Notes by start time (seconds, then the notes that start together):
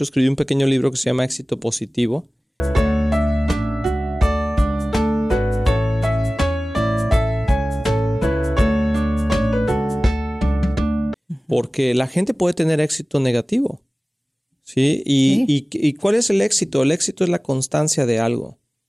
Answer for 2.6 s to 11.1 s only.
Already playing: C#4 E4 A4 B4 C#5
2.63 shaker
2.75 D2 D4 F#4 A4 C#5 E5, kick, shaker
2.85 F#5
3.12 D4 E5, shaker
3.48 A1 D4, snare, shaker
3.84 C#2 F#4, shaker
4.21 D2 A4 D5, kick, shaker
4.57 C#2 D4, kick, shaker
4.80 shaker
4.93 D2 D4 A4, snare, shaker
5.30 G#1 D4 F#4 A4 B4 C#5 F#5, snare, shaker
5.52 shaker
5.66 A1 E4 A4 C#5, kick, shaker
6.02 C#4 E5, shaker
6.25 shaker
6.39 E2 C#4 C#5, snare, shaker
6.75 A1 E4 D5, shaker
6.98 shaker
7.11 A1 A4 E5, kick, shaker
7.48 C#2 C#4 G#5, kick, shaker
7.71 shaker
7.85 A1 C#4 A4, snare, shaker
8.21 C#2 E4 A4 B4 C#5, shaker
8.44 shaker
8.57 D2 D4 F#4 A4 C#5 F#5, kick, shaker
8.61 C#5
8.94 D4, shaker
9.18 shaker
9.30 A1 D4 C#5, snare, shaker
9.53 B4
9.68 C#2 F#4 A4, shaker
9.90 shaker
10.04 D2 A4, kick, snare
10.41 C#2 D4, high tom
10.63 high tom
10.77 D2 D4, mid tom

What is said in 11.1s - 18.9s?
porque la gente puede tener éxito negativo. ¿sí? Y, y cuál es el éxito? El éxito es la constancia de algo.